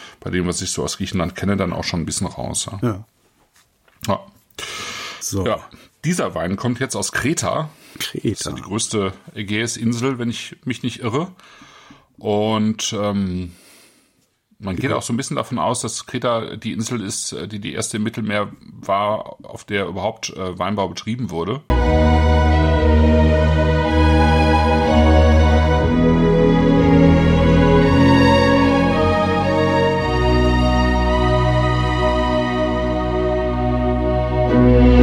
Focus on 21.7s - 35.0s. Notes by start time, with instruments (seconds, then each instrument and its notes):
Already playing: violin section D#4 B4 G#5
21.78 double bass section D#2, cello section D#2, violin section D#4 B4 F#5, viola section B4
22.30 violin section D#4 B4
22.53 violin section E5
22.80 double bass section D#2, cello section D#2, viola section A#4, violin section D#5
23.34 violin section D#4 B4, viola section B4
23.87 double bass section D#2, cello section D#2, violin section G#5
24.38 violin section D#4 B4
24.87 cello section D#2, double bass section D#2, viola section C#5, violin section F#5
25.37 violin section D#4 B4, viola section B4
25.85 double bass section E1, cello section E2, viola section G#4, violin section B4
26.36 violin section C#4 G#4
26.81 double bass section E1, cello section E2, viola section A#4, violin section C#5
27.35 violin section C#4 G#4, viola section B4
27.86 double bass section F1, cello section F2, violin section C#4 B4 A#5, viola section C#5
28.39 violin section C#4 B4
28.64 violin section G#5
28.91 double bass section F#1, cello section F#2, violin section D#4 A#4, viola section D#5
29.44 violin section D#4 A#4 A#5, viola section C#5
29.99 double bass section B1, cello section B2, violin section D#4 F#4 A#5, viola section D#5
30.57 violin section D#4 F#4
31.10 double bass section B1, cello section B2, violin section B5
31.71 violin section D#4 F#4
32.24 double bass section B1, cello section B2
32.82 violin section D#4 F#4
33.38 double bass section B1, cello section B2
33.97 violin section D#4 F#4
34.47 double bass section B1, cello section B2, violin section B3 B4, viola section D#4 F#4
34.98 viola section D#4 F#4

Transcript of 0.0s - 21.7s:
bei dem, was ich so aus Griechenland kenne, dann auch schon ein bisschen raus. Ja. Ja. ja. So. ja. Dieser Wein kommt jetzt aus Kreta. Kreta. Das ist die größte Ägäisinsel, wenn ich mich nicht irre. Und ähm, man geht auch so ein bisschen davon aus, dass Kreta die Insel ist, äh, die die erste im Mittelmeer war, auf der überhaupt äh, Weinbau betrieben wurde.